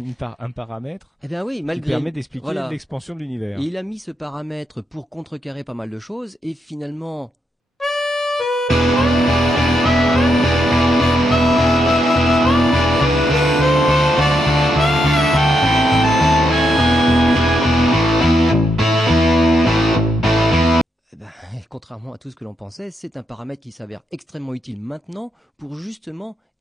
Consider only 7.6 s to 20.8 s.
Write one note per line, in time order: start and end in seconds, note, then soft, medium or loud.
7.82 8.43 D5 medium
8.41 8.68 B4 medium
8.69 8.90 E1 medium
8.69 9.28 E3 medium
8.69 9.28 B3 medium
8.69 9.29 D4 medium
8.69 9.29 G#4 medium
8.69 8.96 B4 medium
8.97 9.18 E1 medium
8.97 9.87 D5 medium
9.27 9.47 E1 medium
9.27 9.56 E3 medium
9.27 9.56 B3 medium
9.27 9.57 D4 medium
9.27 9.57 G#4 medium
9.56 9.76 E1 medium
9.56 9.84 E3 medium
9.56 9.85 B3 medium
9.56 9.86 D4 medium
9.56 9.86 G#4 medium
9.85 10.05 E1 medium
9.85 10.42 E3 medium
9.85 10.42 B3 medium
9.85 10.44 D4 medium
9.85 10.44 G#4 medium
9.85 10.14 E5 medium
10.14 10.34 E1 medium
10.14 10.97 D5 medium
10.43 10.63 E1 medium
10.43 10.69 E3 medium
10.43 10.70 B3 medium
10.43 10.72 D4 medium
10.43 10.71 G#4 medium
10.71 10.91 E1 medium
10.71 10.98 E3 medium
10.71 10.99 B3 medium
10.71 10.99 D4 medium
10.71 11.00 G#4 medium
11.00 11.21 E1 medium
11.00 11.56 E3 medium
11.00 11.57 B3 medium
11.00 11.59 D4 medium
11.00 11.57 G#4 medium
11.00 11.14 D5 medium
11.30 11.50 E1 medium
11.30 12.41 E5 medium
11.57 11.98 E1 medium
11.57 11.86 E3 medium
11.57 11.86 B3 medium
11.57 11.88 D4 medium
11.57 11.87 G#4 medium
11.87 12.13 E3 medium
11.87 12.15 B3 medium
11.87 12.15 D4 medium
11.87 12.15 G#4 medium
12.15 12.35 E1 medium
12.15 12.71 E3 medium
12.15 12.71 B3 medium
12.15 12.72 D4 medium
12.15 12.73 G#4 medium
12.44 12.64 E1 medium
12.44 13.06 D5 medium
12.72 12.93 E1 medium
12.72 12.99 E3 medium
12.72 13.00 B3 medium
12.72 13.00 D4 medium
12.72 13.01 G#4 medium
13.01 13.21 C#2 medium
13.01 13.28 E3 medium
13.01 13.28 B3 medium
13.01 13.29 D4 medium
13.01 13.29 G#4 medium
13.05 13.32 B4 medium
13.29 13.50 D2 medium
13.29 13.87 D3 medium
13.29 13.88 A3 medium
13.29 13.88 D4 medium
13.29 13.89 F4 medium
13.29 13.89 A4 medium
13.29 13.64 B4 medium
13.59 13.79 D2 medium
13.59 14.19 C5 medium
13.87 14.08 D2 medium
13.87 14.16 D3 medium
13.87 14.17 A3 medium
13.87 14.17 D4 medium
13.87 14.18 F4 medium
13.87 14.19 A4 medium
14.17 14.37 D2 medium
14.17 14.46 D3 medium
14.17 14.46 A3 medium
14.17 14.46 D4 medium
14.17 14.46 F4 medium
14.17 14.47 A4 medium
14.17 14.73 D5 medium
14.46 14.66 D2 medium
14.46 15.04 D3 medium
14.46 15.04 A3 medium
14.46 15.05 D4 medium
14.46 15.05 F4 medium
14.46 15.06 A4 medium
14.76 14.95 D2 medium
14.76 15.17 F5 medium
15.04 15.24 D2 medium
15.04 15.33 D3 medium
15.04 15.33 A3 medium
15.04 15.34 D4 medium
15.04 15.34 F4 medium
15.04 15.35 A4 medium
15.17 15.39 E5 medium
15.33 15.53 D2 medium
15.33 15.61 D3 medium
15.33 15.61 A3 medium
15.33 15.61 D4 medium
15.33 15.61 F4 medium
15.33 15.62 A4 medium
15.37 16.06 G5 medium
15.62 15.82 A1 medium
15.62 16.18 A2 medium
15.62 16.19 E3 medium
15.62 16.19 A3 medium
15.62 16.20 C4 medium
15.62 16.20 E4 medium
15.62 16.21 A4 medium
15.92 16.11 A1 medium
16.04 16.41 A5 medium
16.19 16.80 D#2 medium
16.19 16.48 A2 medium
16.19 16.49 E3 medium
16.19 16.49 A3 medium
16.19 16.49 C4 medium
16.19 16.50 E4 medium
16.19 16.51 A4 medium
16.49 16.76 A2 medium
16.49 16.76 E3 medium
16.49 16.76 A3 medium
16.49 16.77 C4 medium
16.49 16.77 E4 medium
16.49 16.77 A4 medium
16.49 17.62 G#5 medium
16.78 16.98 E1 medium
16.78 17.33 E3 medium
16.78 17.34 B3 medium
16.78 17.34 D4 medium
16.78 17.35 G#4 medium
17.08 17.27 E1 medium
17.34 17.55 E1 medium
17.34 17.61 E3 medium
17.34 17.62 B3 medium
17.34 17.62 D4 medium
17.34 17.63 G#4 medium
17.62 17.84 E1 medium
17.62 17.90 E3 medium
17.62 17.91 B3 medium
17.62 17.91 D4 medium
17.62 17.91 G#4 medium
17.91 18.20 A1 medium
17.91 18.20 A2 medium
17.91 18.19 E3 loud
17.91 18.21 A3 medium
18.21 18.49 E2 medium
18.21 18.49 E3 medium
18.21 18.49 B3 medium
18.21 18.50 E4 medium
18.50 18.78 A1 medium
18.50 18.73 A2 medium
18.50 18.73 E3 medium
18.79 19.06 A2 medium
18.79 19.07 A3 medium
18.79 19.06 E4 medium
18.79 19.08 A4 medium
19.06 19.62 E2 medium
19.06 19.64 E3 medium
19.06 19.64 B3 medium
19.06 19.64 E4 medium
19.66 19.93 A1 medium
19.66 19.93 A2 medium
19.66 19.93 E3 medium
19.66 19.94 A3 loud
19.94 20.22 A1 medium
19.94 20.17 A2 medium
19.94 20.17 E3 medium
20.23 20.50 A1 medium
20.23 20.51 A2 loud
20.23 20.50 E3 medium
20.23 20.52 A3 loud
20.51 20.79 E2 medium
20.51 20.79 E3 medium
20.51 20.80 B3 medium
20.51 20.80 E4 loud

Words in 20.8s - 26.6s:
eh ben, contrairement à tout ce que l'on pensait, c'est un paramètre qui s'avère extrêmement utile maintenant pour justement